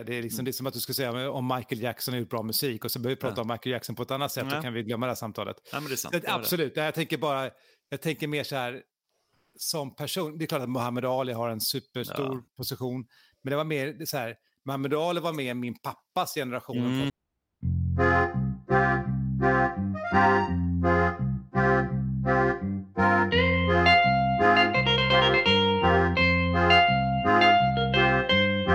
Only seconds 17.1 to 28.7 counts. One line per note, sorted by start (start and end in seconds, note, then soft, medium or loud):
17.63 18.20 F1 medium
17.98 18.23 C4 medium
17.98 18.23 F4 medium
17.98 18.24 G#4 medium
18.34 18.48 C2 medium
18.69 18.98 C2 medium
18.69 18.94 C4 medium
18.69 18.95 F4 medium
18.69 18.95 G4 medium
19.06 19.63 C2 medium
19.41 19.66 C4 medium
19.41 19.66 F4 medium
19.41 19.66 G4 medium
19.76 19.91 G2 medium
19.95 20.03 D#5 medium
20.04 20.12 F5 medium
20.12 20.41 G2 medium
20.12 20.37 C4 medium
20.12 20.37 F4 medium
20.12 20.38 G4 loud
20.12 20.46 A#5 medium
20.48 21.05 F2 medium
20.83 21.08 C4 medium
20.83 21.09 F4 medium
20.83 21.09 G#4 medium
21.19 21.33 C2 medium
21.54 21.83 C2 loud
21.54 21.79 C4 medium
21.54 21.80 F4 medium
21.54 21.80 G4 medium
21.90 22.47 C2 medium
22.25 22.51 C4 medium
22.25 22.51 F4 medium
22.25 22.51 G4 medium
22.61 22.76 G2 medium
22.97 23.26 G2 medium
22.97 23.22 C4 medium
22.97 23.22 F4 medium
22.97 23.22 A#4 medium
23.32 23.90 F2 medium
23.32 23.82 C5 medium
23.68 23.93 C4 medium
23.68 23.93 F4 medium
23.68 23.93 G#4 medium
23.86 24.55 F5 loud
24.04 24.33 C2 loud
24.39 24.68 G#2 medium
24.39 24.64 C4 medium
24.39 24.64 F4 medium
24.39 24.65 G#4 loud
24.57 24.62 F5 medium
24.74 25.32 C2 medium
24.74 24.79 C5 medium
24.86 24.98 A#4 medium
24.98 25.09 C5 medium
25.10 25.36 C4 medium
25.10 25.36 F4 medium
25.10 25.36 G4 medium
25.10 25.21 C5 medium
25.22 25.27 A#4 medium
25.34 25.39 C5 medium
25.46 25.75 G2 medium
25.46 25.96 A#4 medium
25.82 26.11 F2 medium
25.82 26.07 C4 medium
25.82 26.07 F4 medium
25.82 26.07 G4 medium
26.17 26.75 F2 medium
26.17 26.67 C5 medium
26.53 26.78 C4 medium
26.53 26.78 F4 medium
26.53 26.79 G#4 medium
26.70 27.38 F5 loud
26.88 27.17 C2 medium
27.24 27.53 G#2 loud
27.24 27.49 C4 loud
27.24 27.50 F4 medium
27.24 27.50 G#4 loud
27.41 27.69 F5 medium
27.60 28.17 C2 medium
27.77 27.82 A#4 medium
27.94 28.20 C4 medium
27.94 28.20 F4 medium
27.94 28.21 G4 medium
27.94 28.28 C5 medium
28.29 28.59 G2 medium
28.29 28.74 C5 medium
28.66 28.74 F2 medium
28.66 28.74 C4 medium
28.66 28.74 F4 medium
28.66 28.74 G4 medium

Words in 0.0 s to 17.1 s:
Det är, liksom, mm. det är som att du skulle säga om Michael Jackson har gjort bra musik och så behöver vi prata ja. om Michael Jackson på ett annat sätt, ja. då kan vi glömma det här samtalet. Ja, men det är sant. Det, absolut, jag tänker bara, jag tänker mer så här som person. Det är klart att Muhammad Ali har en superstor ja. position, men det var mer så här, Muhammad Ali var med min pappas generation, mm.